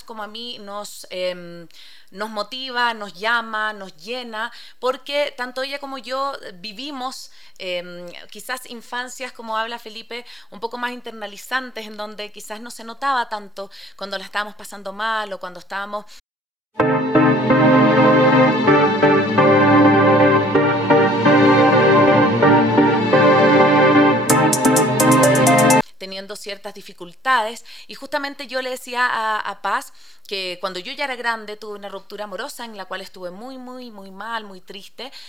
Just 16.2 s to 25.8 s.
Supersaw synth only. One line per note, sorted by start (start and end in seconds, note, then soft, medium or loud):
16.80 16.96 C4 medium
16.80 16.96 D#4 medium
16.80 16.97 A4 loud
17.15 17.32 C4 medium
17.15 17.32 D#4 medium
17.15 17.32 A4 loud
17.50 17.94 C4 medium
17.50 17.94 D#4 medium
17.50 17.94 C5 loud
17.96 18.29 C4 medium
17.96 18.29 D#4 medium
17.96 18.29 C5 loud
18.32 18.49 C4 medium
18.32 18.49 D#4 medium
18.32 18.49 C5 medium
18.67 18.84 D4 medium
18.67 18.84 G4 medium
18.67 18.84 A4 loud
19.02 19.19 D4 medium
19.02 19.19 G4 medium
19.02 19.19 A4 loud
19.37 19.82 D4 medium
19.37 19.82 G4 medium
19.37 19.82 C5 loud
19.84 20.17 D4 medium
19.84 20.17 G4 medium
19.84 20.17 C5 loud
20.20 20.36 D4 medium
20.20 20.36 G4 medium
20.20 20.36 C5 loud
20.55 20.72 D4 medium
20.55 20.72 G4 medium
20.55 20.72 A#4 loud
20.90 21.07 D4 medium
20.90 21.07 G4 medium
20.90 21.07 A#4 medium
21.25 21.69 D4 medium
21.25 21.69 G4 medium
21.25 21.69 C5 loud
21.72 22.04 D4 medium
21.72 22.04 G4 medium
21.72 22.04 C5 loud
22.07 22.24 D4 medium
22.07 22.24 G4 medium
22.07 22.24 C5 medium
22.42 22.59 D4 medium
22.42 22.59 G4 medium
22.42 22.59 A#4 loud
22.77 22.94 D4 medium
22.77 22.94 G4 medium
22.77 22.94 A#4 medium
23.13 23.57 D4 medium
23.13 23.57 G4 medium
23.13 23.57 C5 loud
23.59 23.92 D4 medium
23.59 23.92 G4 medium
23.59 23.92 C5 loud
23.95 24.11 D4 medium
23.95 24.11 G4 medium
23.95 24.11 C5 medium
24.30 24.47 C4 medium
24.30 24.47 D#4 medium
24.30 24.47 A4 loud
24.65 24.82 C4 medium
24.65 24.82 D#4 medium
24.65 24.82 A4 medium
25.00 25.44 C4 medium
25.00 25.44 D#4 medium
25.00 25.44 C5 loud
25.47 25.79 C4 medium
25.47 25.79 D#4 medium
25.47 25.79 C5 loud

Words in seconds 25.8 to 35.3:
teniendo ciertas dificultades. Y justamente yo le decía a, a Paz, que cuando yo ya era grande tuve una ruptura amorosa en la cual estuve muy, muy, muy mal, muy triste.